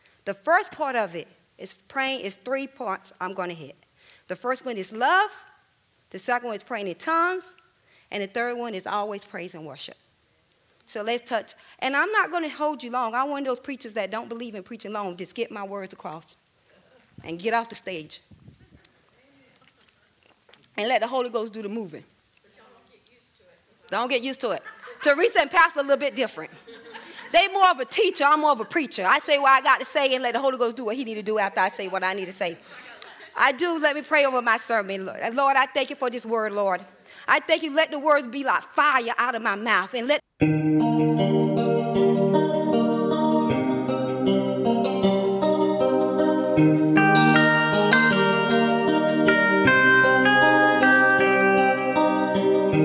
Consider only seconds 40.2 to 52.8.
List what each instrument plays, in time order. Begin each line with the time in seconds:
40.41 clean electric guitar D#3
40.80 clean electric guitar A#3
41.19 clean electric guitar G3
41.57 clean electric guitar A#3
41.95 clean electric guitar G3
42.34 clean electric guitar D#4
42.73 clean electric guitar A#3
43.11 clean electric guitar D#4
43.50 clean electric guitar C3
43.88 clean electric guitar C4
44.27 clean electric guitar G3
44.65 clean electric guitar A#3
44.84 clean electric guitar C4
45.03 clean electric guitar G3
45.42 clean electric guitar D#4
45.80 clean electric guitar C4
46.19 clean electric guitar D#4
46.57 clean electric guitar D#3
46.96 clean electric guitar G#3, pedal steel guitar G4
47.15 clean electric guitar A#3
47.34 clean electric guitar D#4, pedal steel guitar A#4
47.73 clean electric guitar G#3
47.91 clean electric guitar A#3, pedal steel guitar C5
48.10 clean electric guitar G3, pedal steel guitar A#4
48.49 clean electric guitar A#3
48.88 clean electric guitar D#4
49.26 clean electric guitar G3, pedal steel guitar A#4
49.65 clean electric guitar C3, pedal steel guitar C5
50.03 clean electric guitar C4
50.25 pedal steel guitar G#4
50.42 clean electric guitar D#4
50.81 clean electric guitar C4, pedal steel guitar G4
51.19 clean electric guitar G3, pedal steel guitar G4
51.57 clean electric guitar C4
51.96 clean electric guitar D#4
52.35 clean electric guitar G3
52.73 clean electric guitar D#3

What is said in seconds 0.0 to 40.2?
The first part of it is praying is three parts I'm going to hit. The first one is love. The second one is praying in tongues. And the third one is always praise and worship. So let's touch. And I'm not going to hold you long. I'm one of those preachers that don't believe in preaching long. Just get my words across and get off the stage. And let the Holy Ghost do the moving. Don't get used to it. Teresa and Pastor are a little bit different. They more of a teacher. I'm more of a preacher. I say what I got to say and let the Holy Ghost do what he need to do after I say what I need to say. I do. Let me pray over my sermon. Lord, I thank you for this word, Lord. I thank you, let the words be like fire out of my mouth, and let